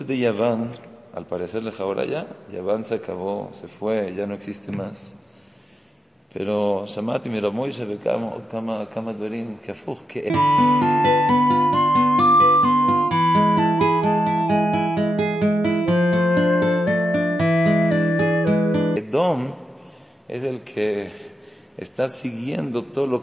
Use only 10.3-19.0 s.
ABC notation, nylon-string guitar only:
X:1
M:6/8
L:1/16
Q:3/8=43
K:Ephr
V:1 name="Nylon-string guitar"
D, B, F B B, F D B, F B B, F | E, ^G, E ^G G, E G, E G, G G, E | F, A, D A A, D E, ^G, D ^G G, D |]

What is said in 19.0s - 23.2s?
Edom es el que está siguiendo todo lo